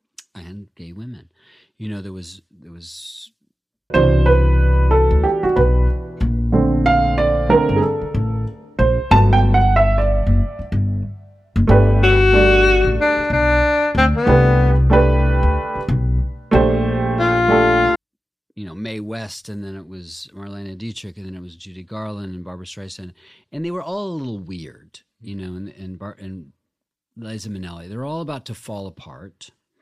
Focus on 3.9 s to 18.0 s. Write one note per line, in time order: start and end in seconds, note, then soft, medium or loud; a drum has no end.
3.94 5.07 C2 medium
3.94 6.17 B2 soft
3.94 6.16 E3 medium
3.94 6.17 D4 medium
3.94 4.28 C5 loud
4.26 4.93 B4 medium
4.91 5.24 A4 medium
5.11 5.22 D2 medium
5.23 5.43 G4 medium
5.43 5.57 F#4 medium
5.43 muted upright bass stroke soft
5.56 5.85 B1 medium
5.56 5.86 B4 medium
6.21 7.53 A#1 medium
6.52 7.45 D3 medium
6.52 7.46 A3 soft
6.52 7.46 C4 medium
6.86 7.16 F5 loud
7.18 7.51 D5 loud
7.49 7.78 D3 medium
7.49 7.79 A3 soft
7.49 7.79 C4 medium
7.49 7.77 A#4 medium
7.69 7.81 G1 medium
7.76 7.82 G#4 medium
7.82 8.42 A4 medium
8.01 muted upright bass stroke soft
8.14 8.43 A1 medium
8.79 8.96 A#1 medium
8.79 9.09 C5 medium
9.11 10.23 G1 loud
9.11 9.56 F#3 medium
9.11 9.56 A3 soft
9.11 9.57 B3 medium
9.11 9.16 A5 loud
9.33 9.38 G5 loud
9.54 9.74 F#5 medium
9.76 9.98 E5 medium
9.98 10.58 D5 medium
10.27 10.38 F#1 medium
10.59 muted upright bass stroke soft
10.72 11.01 G1 medium
11.56 11.68 F#1 medium
11.67 12.81 G1 loud
11.67 12.12 A3 medium
11.67 12.13 D4 medium
11.67 12.13 G4 medium
11.67 12.14 B4 medium
12.03 12.95 F#4 loud
12.32 13.20 G3 medium
12.32 13.19 A3 medium
12.32 13.20 D4 medium
12.32 13.21 D5 medium
12.84 12.96 A1 medium
13.01 13.29 D4 medium
13.17 muted upright bass stroke soft
13.30 13.59 B1 medium
13.30 13.92 D4 medium
13.95 14.12 D2 medium
13.95 14.05 C4 medium
14.16 14.76 B3 medium
14.26 15.39 C2 medium
14.26 14.70 A3 medium
14.26 14.71 D4 medium
14.26 14.71 G4 medium
14.26 14.72 B4 medium
14.90 15.77 A3 medium
14.90 15.78 D4 medium
14.90 15.78 G4 medium
14.90 15.79 B4 loud
15.43 15.55 D2 medium
15.75 muted upright bass stroke soft
15.88 16.17 B1 medium
16.51 17.86 A#1 medium
16.51 17.32 A3 medium
16.51 17.32 D4 medium
16.51 17.33 G4 medium
16.51 17.34 C5 medium
17.20 17.96 F4 medium
17.48 17.96 A3 medium
17.48 17.96 D4 medium
17.48 17.96 G4 medium
17.48 17.96 A4 medium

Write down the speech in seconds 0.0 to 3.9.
and gay women. You know there was there was